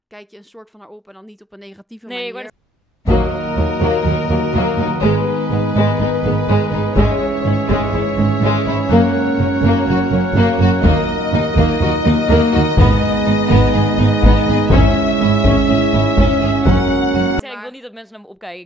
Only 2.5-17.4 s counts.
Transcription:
3.08 D#2 A#2 D#3 F#3 A#3 D#4 F#4 A#4 D#5, taiko
3.56 D#2 F#3 A#3
3.80 D#2 F#3 A#3
4.05 D#2 F#3 D#4
4.29 D#2 F#3 A#3
4.53 D#2 F#3 A#3
4.78 D#2 F#3 D#4
5.02 G#1 G#2 G#3 G#4 B4
5.50 G#1 G#2 G#3 B3
5.75 G#1 G#2 G#3
5.99 G#1 G#2 G#3 D#4
6.23 G#1 G#2 G#3 B3
6.48 G#1 G#2 G#3
6.72 G#1 G#2 G#3 D#4
6.96 G#1 G#2 E3 G#3 C#4 C#5 E5, taiko
7.45 G#1 G#2 G#3 C#4
7.69 G#1 G#2 G#3, taiko
7.93 G#1 G#2 G#3 E4
8.17 G#1 G#2 G#3 C#4
8.41 G#1 G#2 G#3
8.66 G#1 G#2 G#3 E4
8.89 F#1 F#2 F#3 A#3 F#4 A#4 F#5
9.38 F#1 F#2 A#3 C#4
9.62 F#1 F#2 A#3
9.87 F#1 F#2 A#3 F#4
10.11 F#1 F#2 A#3 C#4
10.35 F#1 F#2 A#3
10.59 F#1 F#2 A#3 F#4
10.83 D#2 A#2 A#3 D#4 D#5, taiko
11.32 D#2 A#3 D#4
11.56 D#2 A#3, taiko
11.81 D#2 A#3 F#4
12.05 D#2 A#3 D#4
12.30 D#2 A#3
12.53 D#2 A#3 F#4
12.77 G#1 G#2 G#3 B3 G#4 B4, taiko
13.26 G#1 G#2 B3 D#4
13.49 G#1 G#2 B3, taiko
13.74 G#1 G#2 B3 G#4
13.98 G#1 G#2 B3 D#4
14.23 G#1 G#2 B3, taiko
14.48 G#1 G#2 B3 G#4
14.71 G#1 G#2 C#4 C#5 E5, taiko
15.20 G#1 G#2 C#4 E4
15.44 G#1 G#2 C#4, taiko
15.69 G#1 G#2 C#4 G#4
15.93 G#1 G#2 C#4 E4
16.17 G#1 G#2 C#4, taiko
16.41 G#1 G#2 C#4 G#4
16.65 F#1 F#2 A#3 C#4 F#4 A#4 F#5, taiko, cymbal swell
17.14 F#1 F#2 C#4 F#4

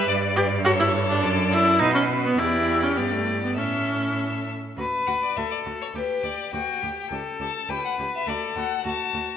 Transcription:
0.07 G2 D5
0.36 G4 B4
0.65 F#4 A4 C#5
0.80 E4
1.09 D4
1.22 F#2 D5
1.51 E4
1.79 B2 D#4 F#4 B4
1.95 C#4
2.26 B3
2.39 E2 E4 G4 D5
2.83 C#4
2.97 G2 B3 D5
3.12 A3
3.43 B3
3.57 A2 C#4 A4 E5
4.77 D2 F#4 B4
5.07 D2 F#4 F#5
5.22 D5
5.36 D2 F#4 A4 E5
5.51 D5
5.66 D2 F#4
5.81 C#5
5.94 D2 G4 B4
6.24 D2 G4 D5
6.53 D2 F#4 G4 G5
6.82 D2 G4
7.10 C#2 G4 A4
7.40 C#2 G4 A5
7.69 C#2 G4 B4 G5
7.85 F#5
7.98 C#2 G4
8.15 E5
8.27 D2 F#4 A4 D5
8.56 D2 F#4 F#5
8.84 D2 F#4 A5
9.13 D2 F#4

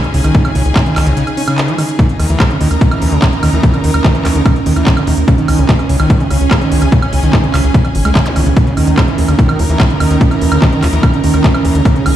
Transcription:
Already playing: C#4 D#4 G#4 G#5
0.04 closed hi-hat
0.14 C#2 C#3, open hi-hat
0.24 C#2 D#3, closed hi-hat, high woodblock
0.35 kick, closed hi-hat
0.45 C3, closed hi-hat, high woodblock
0.55 C#2 C#3, open hi-hat
0.65 C#2, closed hi-hat
0.76 C#3, kick, clap, closed hi-hat, high woodblock
0.86 D#3, closed hi-hat
0.96 C#2, clap, open hi-hat, high woodblock
1.06 C#2 C3, closed hi-hat
1.17 C#3, closed hi-hat
1.27 closed hi-hat, high woodblock
1.37 C#4, open hi-hat
1.48 C#3, closed hi-hat, high woodblock
1.58 clap, closed hi-hat
1.68 F3, closed hi-hat
1.78 D#3, open hi-hat, high woodblock
1.89 closed hi-hat
1.99 D#3 C#4 D#4, kick, closed hi-hat
2.08 A#5, closed hi-hat
2.20 D#2 D#3, open hi-hat, high woodblock
2.24 A#4
2.30 D#2 E3, closed hi-hat
2.40 kick, clap, closed hi-hat, high woodblock
2.50 C#3, closed hi-hat
2.61 D#2 D#3, open hi-hat
2.71 D#2, closed hi-hat, high woodblock
2.81 D#3, kick, closed hi-hat
2.91 E3, closed hi-hat, high woodblock
3.02 D#2, open hi-hat
3.12 D#2 C#3, closed hi-hat
3.22 D#3, kick, clap, closed hi-hat, high woodblock
3.33 closed hi-hat
3.43 D#2 D#3, open hi-hat, high woodblock
3.53 D#2 E3, closed hi-hat
3.63 kick, closed hi-hat
3.74 C#3, closed hi-hat, high woodblock
3.84 D#2 D#3, open hi-hat
3.94 D#2, closed hi-hat, high woodblock
4.04 D#3, kick, clap, closed hi-hat
4.15 E3, closed hi-hat
4.25 D#2, clap, open hi-hat, high woodblock
4.35 D#2 C#3, closed hi-hat
4.46 D#3, kick, closed hi-hat, high woodblock
4.56 closed hi-hat
4.66 D#2 D#3, open hi-hat
4.76 D#2 E3, closed hi-hat, high woodblock
4.87 kick, clap, closed hi-hat
4.97 C#3, closed hi-hat, high woodblock
5.07 D#2 D#3, open hi-hat
5.17 D#2, closed hi-hat
5.28 C#3, kick, closed hi-hat, high woodblock
5.38 D#3, closed hi-hat
5.47 C#2 G#5, open hi-hat, high woodblock
5.56 C#2 C3 G#4, closed hi-hat
5.69 C#3, kick, clap, closed hi-hat
5.79 closed hi-hat, high woodblock
5.89 C#2 C#3, open hi-hat
6.00 C#2 D#3, closed hi-hat, high woodblock
6.10 kick, closed hi-hat
6.20 C3, closed hi-hat
6.30 C#2 C#3, open hi-hat, high woodblock
6.41 C#2, closed hi-hat
6.51 C#3, kick, clap, closed hi-hat, high woodblock
6.61 D#3, closed hi-hat
6.72 C#2, open hi-hat
6.82 C#2 C3, closed hi-hat, high woodblock
6.92 C#3, kick, closed hi-hat
7.02 closed hi-hat, high woodblock
7.13 C#2 C#3, open hi-hat
7.23 C#2 D#3, closed hi-hat
7.33 kick, clap, closed hi-hat, high woodblock
7.43 C3, closed hi-hat
7.54 C#2 C#3, clap, open hi-hat, high woodblock
7.64 C#2, closed hi-hat
7.74 C#3, kick, closed hi-hat
7.85 D#3, closed hi-hat, high woodblock
7.95 G#1, open hi-hat
8.05 C#2 G#3, closed hi-hat, high woodblock
8.15 D#3, kick, clap, closed hi-hat
8.26 closed hi-hat, zap
8.36 C#2 D#3, open hi-hat, high woodblock
8.46 C#2 C#3, closed hi-hat
8.56 D#4, kick, closed hi-hat
8.67 C#3 A#4, closed hi-hat
8.77 D#2 D#3, open hi-hat, high woodblock
8.87 D#2, closed hi-hat
8.98 F#3, kick, clap, closed hi-hat, high woodblock
9.03 A#5
9.08 E3, closed hi-hat
9.18 D#2, open hi-hat
9.28 D#2 C#3, closed hi-hat, high woodblock
9.39 D#3, kick, closed hi-hat
9.49 closed hi-hat, high woodblock
9.59 D#2 F#3, open hi-hat
9.69 D#2 E3, closed hi-hat
9.80 kick, clap, closed hi-hat, high woodblock
9.90 C#3, closed hi-hat
10.00 D#2 D#3, open hi-hat, high woodblock
10.11 D#2, closed hi-hat
10.21 F#3, kick, closed hi-hat
10.31 E3, closed hi-hat, high woodblock
10.41 D#2, open hi-hat
10.52 D#2 C#3, closed hi-hat, high woodblock
10.62 D#3, kick, clap, closed hi-hat
10.72 closed hi-hat
10.83 D#2 F#3, clap, open hi-hat, high woodblock
10.93 D#2 E3, closed hi-hat
11.03 kick, closed hi-hat, high woodblock
11.13 C#3, closed hi-hat
11.24 D#2 D#3, open hi-hat
11.34 D#2, closed hi-hat, high woodblock
11.44 F#3, kick, clap, closed hi-hat
11.54 E3, closed hi-hat, high woodblock
11.65 D#2, open hi-hat
11.75 D#2 C#3, closed hi-hat
11.85 C#3 C#4, kick, closed hi-hat, high woodblock
11.93 G#4 G#5, closed hi-hat
12.06 C#2 F3, open hi-hat, high woodblock

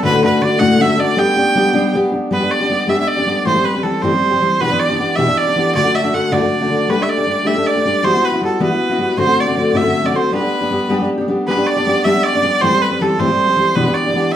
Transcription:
0.03 D2 A2 D3 A3 D4 F#4 B4
0.23 D3 A3 D4 F#4 B4
0.41 D3 A3 D4 F#4 D5
0.59 D2 A2 D3 A3 D4 F#4 F#5
0.78 D3 A3 D4 F#4 E5
0.97 D3 A3 D4 F#4 D5
1.16 G3 B3 D4 G4 G5
1.37 B3 D4 G4
1.55 G3 B3 D4 G4
1.73 G3 B3 D4 G4
1.93 G3 B3 D4 G4
2.12 B3 D4 G4
2.31 G3 B3 D4 G4 B4
2.40 B3 D4 G4
2.51 D5
2.60 B3 D4 G4
2.70 G3 B3 D4 G4
2.87 G3 B3 D4 G4 E5
2.98 B3 D4 G4 E5
3.08 D5
3.17 B3 D4 G4
3.26 G3 B3 D4 G4
3.45 A2 E3 G3 C4 G4 C5
3.54 G3 C4 G4
3.65 B4
3.75 G3 C4 G4
3.83 E3 G3 C4 G4 A4
4.02 A2 E3 G3 C4 G4 C5
4.11 G3 C4 G4
4.31 G3 C4 G4
4.41 E3 G3 C4 G4
4.60 E2 B2 E3 B3 D4 G4 B4
4.70 E3 B3 D4 G4
4.80 D5
4.89 E3 B3 D4 G4
4.99 E3 B3 D4 G4
5.16 E2 B2 E3 B3 D4 G4 E5
5.27 E3 B3 D4 G4
5.38 D5
5.46 E3 B3 D4 G4
5.56 E3 B3 D4 G4
5.74 D2 A2 D3 A3 D4 F#4 D5
5.84 D3 A3 D4 F#4
5.95 E5
6.02 D3 A3 D4 F#4
6.12 D3 A3 D4 F#4 F#5
6.30 D2 A2 D3 A3 D4 F#4 D5
6.41 D3 A3 D4 F#4
6.61 D3 A3 D4 F#4
6.69 D3 A3 D4 F#4
6.89 G3 A3 D4 G4 B4
6.97 A3 D4 G4
7.03 E5
7.09 D5
7.17 A3 D4 G4
7.26 G3 A3 D4 G4
7.44 G3 A3 D4 G4 E5
7.55 A3 D4 G4
7.67 D5
7.75 A3 D4 G4
7.85 G3 A3 D4 G4
8.03 E3 G3 B3 E4 F#4 C5
8.14 B3 E4 F#4
8.25 B4
8.32 B3 E4 F#4
8.41 G3 B3 E4 F#4 A4
8.60 E3 G3 B3 E4 F#4 B4
8.70 B3 E4 F#4
8.89 B3 E4 F#4
8.98 G3 B3 E4 F#4
9.17 D2 A2 D3 A3 C4 F#4 C5
9.27 D3 A3 C4 F#4
9.40 D5
9.47 D3 A3 C4 F#4
9.55 D3 A3 C4 F#4
9.73 D2 A2 D3 A3 C4 F#4 E5
9.83 D3 A3 C4 F#4
10.03 D3 A3 C4 F#4 D5
10.12 D3 A3 C4 F#4 C5
10.32 G3 B3 D4 G4 B4
10.41 B3 D4 G4
10.61 B3 D4 G4
10.71 G3 B3 D4 G4
10.90 G3 B3 D4 G4
10.99 B3 D4 G4
11.18 B3 D4 G4
11.28 G3 B3 D4 G4
11.48 G3 B3 D4 G4 B4
11.57 B3 D4 G4
11.67 D5
11.76 B3 D4 G4
11.86 G3 B3 D4 G4
12.05 G3 B3 D4 G4 E5
12.14 B3 D4 G4
12.24 D5
12.33 B3 D4 G4
12.42 G3 B3 D4 G4
12.62 A2 E3 G3 C4 G4 C5
12.71 G3 C4 G4
12.82 B4
12.90 G3 C4 G4
13.00 E3 G3 C4 G4 A4
13.19 A2 E3 G3 C4 G4 C5
13.28 G3 C4 G4
13.47 G3 C4 G4
13.56 E3 G3 C4 G4
13.75 E2 B2 E3 B3 D4 G4 B4
13.86 E3 B3 D4 G4
13.94 D5
14.05 E3 B3 D4 G4
14.13 E3 B3 D4 G4
14.32 E5

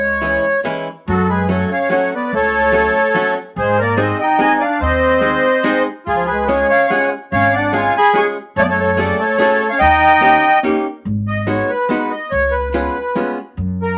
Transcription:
Already playing: C#2 G#3 C#5
0.22 E3 G#3 C#4 E4
0.65 E3 G#3 C#4 E4
1.08 F#2 F#3 F#4 A4
1.29 G#3 G#4 B4
1.49 F#3 A3 C#4 F#4 A4 C#5
1.71 C#4 C#5 F5
1.90 F#3 A3 C#4 F#4 C#5 F#5
2.15 B3 B4 D5
2.33 C#2 A3 A4 C#5
2.72 F#3 A3 C#4 F#4
3.14 F#3 A3 C#4 F#4
3.56 G#2 G#3 G#4 C5
3.79 A#3 A#4 D5
3.97 G#3 C4 D#4 G#4 C5 D#5
4.19 D#5 G5
4.23 D#4
4.38 G#3 C4 D#4 G#4 D#5 G#5
4.43 D#4
4.59 D5 F5
4.65 D4
4.81 D#2 C4 C5 D#5
5.21 G#3 C4 D#4 G#4
5.64 G#3 C4 D#4 G#4
6.06 C#2 F4 G#4
6.11 F3
6.25 G#4 B4
6.32 G#3
6.46 G#3 C#4 F4 G#4 C#5
6.50 G#4
6.55 G#3
6.69 C#5 F5
6.73 C#4
6.88 G#3 C#4 F4 C#5 F#5
6.92 C#4 G#4
7.32 G#1 C#4 C#5 F5
7.53 D5 F#5
7.58 D4
7.73 G#3 C#4 F4 G#4 F5 G#5
7.77 F4
7.96 G#4 G#5 B5
8.14 G#3 C#4 F4 G#4 G#5 C#6
8.18 G#4
8.56 F#2 A3 A4 C#5
8.61 B3 D5
8.69 A3 A4 C#5
8.79 A3 A4 C#5
8.97 A3 C#4 F#4 G#4 A4 D5
9.02 A3
9.19 A3 A4 C#5
9.38 A3 C#4 F#4 G#4 A4 C#5
9.68 C#4 C#5 F5
9.79 D#2 D#4 D#5 G5
10.21 A#3 C#4 D#4 G4
10.63 A#3 C#4 D#4 G4
11.05 G#1
11.28 D#5
11.47 G#3 B3 D#4 F#4 C#5
11.70 B4
11.89 G#3 B3 D#4 F#4 B4
12.11 D#5
12.31 C#2 C#5
12.51 B4
12.70 G#3 F4 B4
12.75 B3 C#4
13.15 G#3 B3 C#4 F4
13.57 F#2
13.82 A#4

